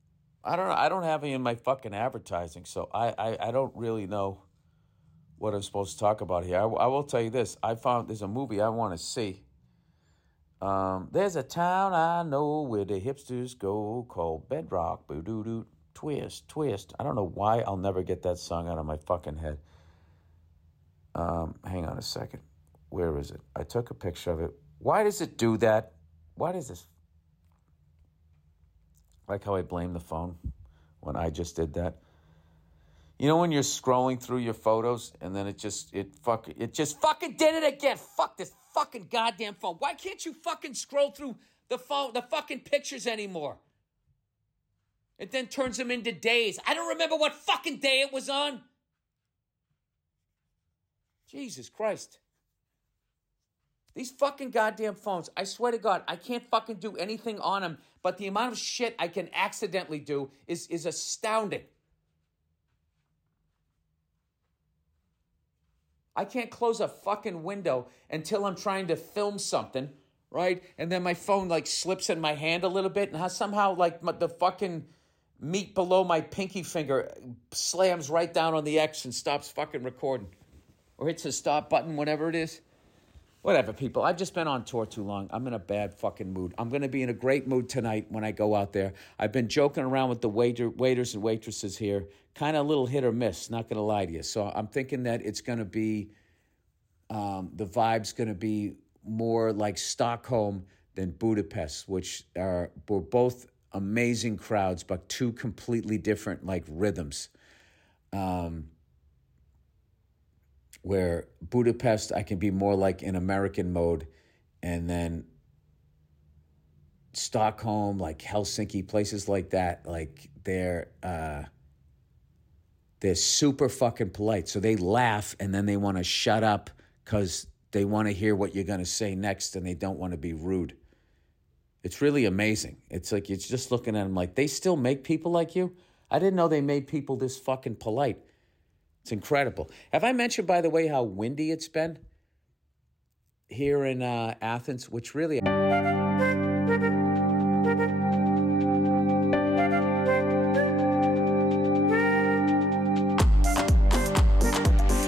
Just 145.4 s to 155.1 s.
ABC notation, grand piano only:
X:1
M:4/4
L:1/16
Q:"Swing 16ths" 1/4=124
K:Cdor
V:1 name="Grand piano"
[DGd]16- | [DGd]16 | [DGd]16- | [DGd]16 |
z3 [DGd] z2 [DGd]6- [DGd] [DGf] [DGc] z |]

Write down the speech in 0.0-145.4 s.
I don't know. I don't have any in my fucking advertising, so I, I, I don't really know what I'm supposed to talk about here. I, I will tell you this. I found there's a movie I want to see. Um, there's a town I know where the hipsters go called Bedrock. Boo doo doo. Twist, twist. I don't know why I'll never get that song out of my fucking head. Um, hang on a second. Where is it? I took a picture of it. Why does it do that? Why does this? Like how I blame the phone when I just did that. You know when you're scrolling through your photos and then it just it fuck it just fucking did it again. Fuck this fucking goddamn phone. Why can't you fucking scroll through the phone the fucking pictures anymore? It then turns them into days. I don't remember what fucking day it was on. Jesus Christ. These fucking goddamn phones, I swear to God, I can't fucking do anything on them, but the amount of shit I can accidentally do is, is astounding. I can't close a fucking window until I'm trying to film something, right? And then my phone like slips in my hand a little bit, and how somehow like the fucking meat below my pinky finger slams right down on the X and stops fucking recording, or hits the stop button, whatever it is. Whatever, people. I've just been on tour too long. I'm in a bad fucking mood. I'm going to be in a great mood tonight when I go out there. I've been joking around with the waiter, waiters and waitresses here, kind of a little hit or miss, not going to lie to you. So I'm thinking that it's going to be, um, the vibe's going to be more like Stockholm than Budapest, which are were both amazing crowds, but two completely different like rhythms. Um, where Budapest, I can be more like in American mode, and then Stockholm, like Helsinki, places like that, like they're uh, they're super fucking polite. So they laugh and then they want to shut up because they want to hear what you're going to say next, and they don't want to be rude. It's really amazing. It's like you're just looking at them like they still make people like you. I didn't know they made people this fucking polite. It's incredible. Have I mentioned, by the way, how windy it's been here in uh, Athens? Which really,